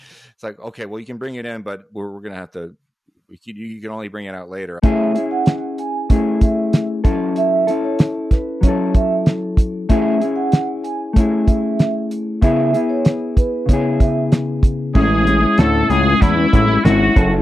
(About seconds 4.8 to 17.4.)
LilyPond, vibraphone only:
\new Staff \with { instrumentName = "Vibraphone" } { \time 4/4 \key a \major \tempo 4 = 95 e''8 r16 fis''8 r16 gis''16 r8. e''8. r8. | e''8 r16 cis''16 r8 b'8 cis''8 e''16 r4 r16 | e''8 r16 fis''8 r16 gis''16 r8. e''8. r8. | e''8 r16 cis''16 r8 b'8 cis''8 e''16 r4 r16 |
r1 | }